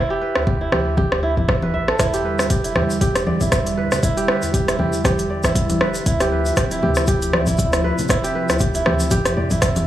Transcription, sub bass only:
0.36 D2
0.72 D2
1.49 E2
1.74 A1
1.99 E2
2.76 E2
4.42 E2
4.79 E2
5.81 E1
6.06 D2
6.82 D2
8.49 D2
8.86 D2
9.11 F2

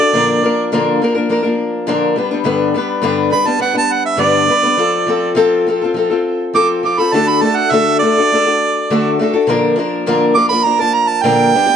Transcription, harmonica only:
Already playing: D5
3.32 B5
3.47 A5
3.62 F#5
3.78 A5
3.93 F#5
4.06 E5
4.20 D5
6.55 D6
6.85 D6
6.99 B5
7.13 A5
7.28 B5
7.41 A5
7.56 F#5
7.72 E5
7.99 D5
10.35 D6
10.49 B5
10.64 A#5
10.81 A5
10.94 A#5
11.08 A5
11.22 G5

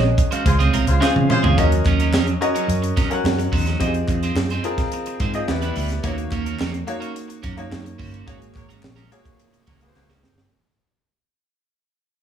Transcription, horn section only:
0.46 G#3 F4 C5
0.88 G#3 F4 C5
1.29 G#3 F4 C5
8.55 A#3 F#4 C#5
9.67 A#3 F#4 C#5
9.95 A#3 F#4 C#5

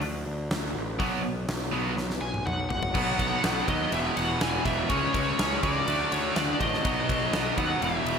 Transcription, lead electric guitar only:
2.21 G#5
2.46 F#5
2.69 F#5
3.68 D#5
3.93 E5
4.16 F#5
4.42 G#5
4.66 E5
4.89 C#5
5.13 C#5
5.63 D5
6.13 C#5
6.37 D5
6.61 D#5
7.58 F#5
7.83 E5

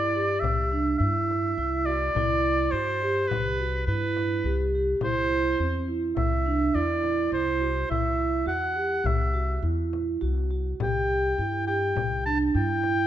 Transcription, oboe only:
Already playing: D5
0.40 E5
0.98 E5
1.86 D5
2.71 C5
3.28 B4
3.87 B4
5.04 C5
6.17 E5
6.75 D5
7.33 C5
7.90 E5
8.47 F#5
9.06 E5
10.83 G5
11.67 G5
12.26 A5
12.56 G5

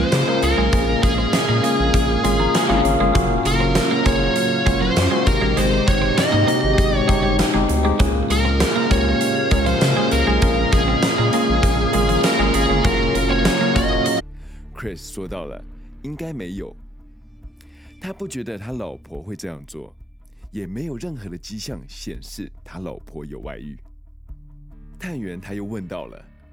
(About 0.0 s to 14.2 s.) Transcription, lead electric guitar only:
Already playing: C5
0.43 A#4
1.03 G#4
3.47 A#4
4.06 C#5
4.82 C5
5.27 A#4
5.58 C5
5.88 C#5
6.18 D#5
6.98 C#5
8.31 A#4
8.92 C#5
9.67 C5
10.12 A#4
10.73 G#4
12.24 A#4
12.55 G#4
12.85 A#4
13.30 C#5
13.76 D#5

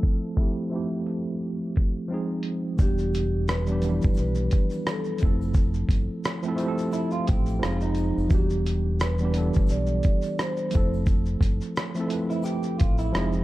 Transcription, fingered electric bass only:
2.80 E1
4.05 G1
4.18 B1
5.23 F1
5.89 G1
7.30 A1
7.63 F1
8.18 F1
8.31 E1
9.57 G1
9.70 B1
10.76 F1
11.41 G1
12.82 A1
13.15 F1

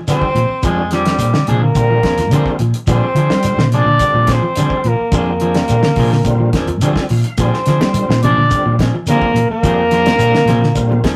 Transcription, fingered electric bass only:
0.35 A#2
0.49 muted fingered electric bass stroke
0.63 F2
1.19 A#2
1.48 A#2
1.75 A#2
2.03 F2
2.18 F2
2.33 D3
2.59 A#2
2.87 A#2
3.15 D3
3.30 G3
3.57 A#2
3.85 A#2
4.14 A#2
4.84 A#2
4.99 muted fingered electric bass stroke
5.12 F2
5.70 A#2
5.96 A#2
6.25 A#2
6.53 F2
6.68 F2
6.83 D3
7.10 A#2
7.38 A#2
7.67 D3
7.79 G3
8.09 A#2
8.37 A#2
8.66 A#2
9.34 A#2
9.50 muted fingered electric bass stroke
9.63 F2
10.18 A#2
10.45 A#2
10.76 A#2
11.04 F2

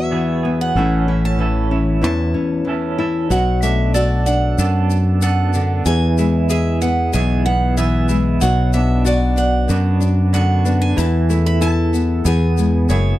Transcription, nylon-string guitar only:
Already playing: E2 B3 F#4
0.12 E3
0.45 B3
0.76 A2 E3 A3 C#4 E4
1.08 E4
1.39 E3
1.71 C#4
2.02 E2 E4
2.34 C#4
2.65 E3
2.98 E4
3.30 B2 F#4
3.63 A3
3.95 F#4
4.28 D4
4.59 F#2
5.55 D3
5.87 E2 G#4
6.19 G#3
6.51 G#4
6.83 B3
7.14 B2
7.46 B3
7.78 E3
8.10 G#3
8.41 B2 F#4
8.74 B3
9.05 F#4
9.36 D4
9.68 F#2
10.00 D4
10.33 D3
10.65 B3
10.96 E2 E4
11.30 A3
11.61 E4
11.93 B3
12.26 E2 G#4
12.58 G#3
12.89 F#2

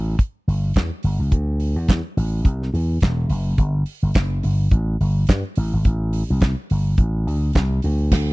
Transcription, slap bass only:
Already playing: A1
0.47 G1
0.76 E2
1.04 G1
1.19 C#2
1.32 D2
1.76 E2
2.17 A1
2.45 C2
2.73 E2
3.02 E1
3.30 F#1
3.59 G1
4.02 G1
4.15 F#1
4.43 G1
4.71 A1
5.00 G1
5.29 G2
5.57 A1
5.73 G#1
5.85 A1
6.30 C2
6.71 G1
6.98 A1
7.27 D2
7.55 C2
7.84 D2
8.12 D2

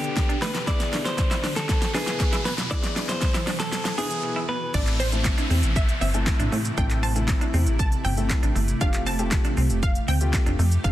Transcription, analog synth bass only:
4.74 A1
5.50 E2
5.63 A1
6.01 G1
6.40 A1
6.52 A2
6.78 A1
7.54 E2
7.67 A1
8.05 G1
8.43 A1
8.56 G1
8.81 F1
9.57 C2
9.70 F1
10.08 D2
10.46 F1
10.59 F2
10.85 F1

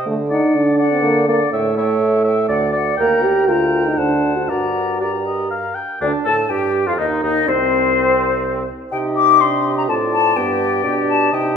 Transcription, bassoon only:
0.06 D3
0.54 D3
1.02 D3
1.52 A2
2.00 A2
2.49 D2
2.99 D#2
3.48 D2
3.97 D2
4.49 G2
6.01 D2
6.25 A2
6.50 G2
6.87 F2
6.99 D#2
7.23 D#2
7.48 C2
8.93 C3
9.89 A2
10.36 G2
10.84 B2
11.32 C3

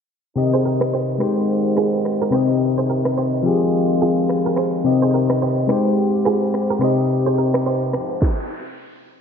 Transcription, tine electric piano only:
0.36 C3 C4 G4 D#5
1.18 G#3 D#4 G4
1.23 C5
2.31 C3 C4 G4
2.35 D#5
3.42 F3 C4 G4
3.48 G#4
4.84 C3 C4 G4 D#5
5.67 G#3 D#4 G4
5.72 C5
6.79 C3 C4 G4
6.84 D#5

